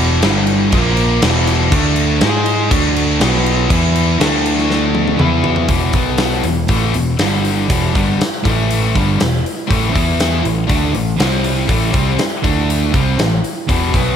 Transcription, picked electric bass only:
Already playing: E1
0.24 G1
0.73 A#1
1.23 E1
1.72 D2
2.23 G#2
2.72 D2
3.21 B1
3.70 E2
4.19 D2
5.20 E2
5.69 E1
5.94 B1
6.43 E1
6.69 A1
6.94 E1
7.19 G1
7.70 E1
7.96 G1
8.20 muted picked electric bass stroke
8.46 A1
8.95 G1
9.20 E1
9.71 A1
9.95 E2
10.44 A1
10.69 D2
10.94 A1
11.20 C2
11.69 A1
11.94 C2
12.20 muted picked electric bass stroke
12.44 D2
12.94 C2
13.19 A1
13.69 E1
13.94 B1

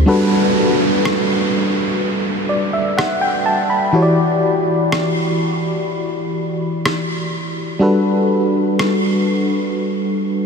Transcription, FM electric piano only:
0.06 G3 D4 F#4 A4 B4
2.49 D5
2.73 E5
2.98 F#5
3.21 G5
3.46 A5
3.70 B5
3.93 E3 E4 F#4 G4 C#5
4.02 D5
7.79 G3 D4 F#4 A4 B4

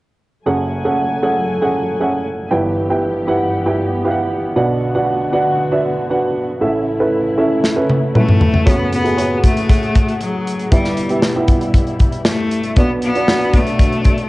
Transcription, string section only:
0.46 F#3 A3 G#5
2.51 G2 E3 B3 G4
4.56 D3 F#4
6.60 C#3 A3 E4
8.66 A2 F#4 G#4
10.72 B2 G3 E4
12.76 B2 F#3 D4

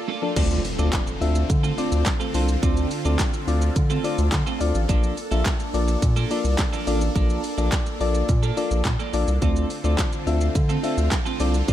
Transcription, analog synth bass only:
0.36 D2
0.79 D2
1.21 D2
1.50 D3
1.92 D2
2.34 C2
2.63 D2
3.05 D2
3.48 D2
3.76 D3
4.18 D2
4.32 D3
4.61 D2
4.75 A1
4.89 A#1
5.32 A#1
5.74 A#1
6.02 A#2
6.45 C2
6.87 A1
7.16 A#1
7.58 A#1
8.00 A#1
8.29 A#2
8.71 A#1
8.85 A#2
9.13 A#1
9.28 C2
9.42 D2
9.84 D2
10.27 D2
10.55 D3
10.98 D2
11.40 C2
11.68 D2

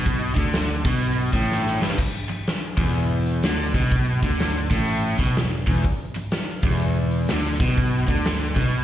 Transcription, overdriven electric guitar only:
Already playing: B2
0.34 D3
0.86 B2
1.33 A2
1.81 G2
2.30 muted overdriven electric guitar stroke
2.78 E2
3.44 D3
3.75 B2
4.23 D3
4.71 A2
5.19 B2
5.37 E2
5.68 E2
6.17 muted overdriven electric guitar stroke
6.65 E2
7.30 D3
7.61 B2
8.07 D3
8.56 B2

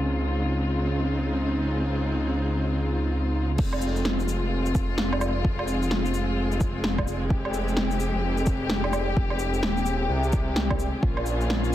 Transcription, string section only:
Already playing: C#3 G#3 C4 D#4 F4
3.57 G#3 C4 F4
7.30 G4
11.02 A#3 C#4 F4

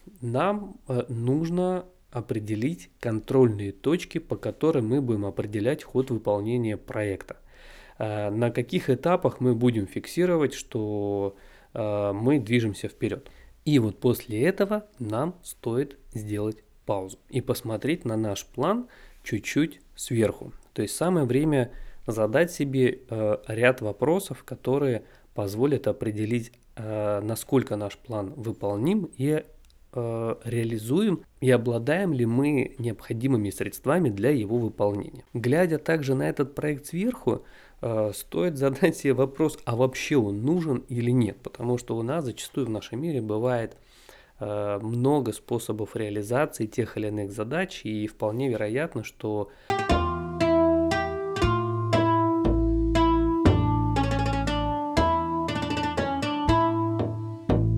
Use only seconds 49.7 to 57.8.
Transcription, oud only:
49.79 G4
49.90 F4
50.41 E4
50.91 G4
51.36 G4
51.42 F4
51.93 E4
52.95 E4
53.46 D4
53.96 C#4
54.03 C#4
54.11 C#4
54.19 C#4
54.26 C#4
54.33 C#4
54.47 D4
54.97 E4
55.48 D4
55.55 D4
55.62 D4
55.70 D4
55.77 D4
55.83 D4
55.97 C#4
56.22 D4
56.49 E4

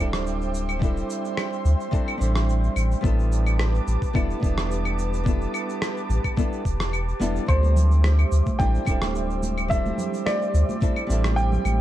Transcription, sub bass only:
0.00 D1
1.65 D2
2.21 A1
2.76 A1
3.04 A1
3.88 A1
4.15 E1
4.43 E1
6.09 A1
6.65 E1
7.20 E1
7.49 D2
8.32 D2
8.60 A1
8.87 D1
10.54 D2
11.10 A1
11.65 A1

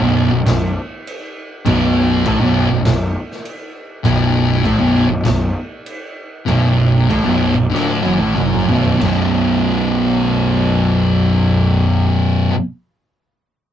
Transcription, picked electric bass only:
0.00 B0
0.31 B0
0.46 B0
1.66 B0
2.25 A1
2.39 B0
2.69 B0
2.85 B0
4.05 B0
4.65 A1
4.80 B0
5.10 B0
5.25 B0
6.48 B0
7.10 A1
7.26 B0
7.57 B0
7.73 D1
8.04 F#1
8.19 A1
8.36 F#1
8.68 B0
9.01 B0

